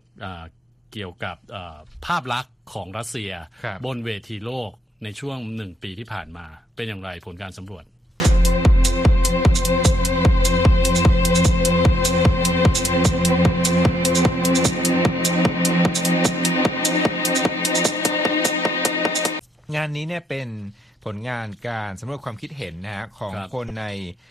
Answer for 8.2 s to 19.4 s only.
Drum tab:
HH |--x---x---x---x-|--x---x---x---x-|--x---x---x---x-|--x---x---x---x-|
SH |x-----x------x--|x-----x----x---x|x-----x------x--|x-----x----x---x|
BD |o---o---o---o---|o---o---o---o---|o---o---o---o---|o---o---o---o---|

HH |--x---x---x---x-|--x---x---x---x-|--x---x---x---x-|
SH |x-----x------x--|x-----x----x---x|x-----x------x--|
BD |o---o---o---o---|o---o---o---o---|o-o-o-o-o-o-o-o-|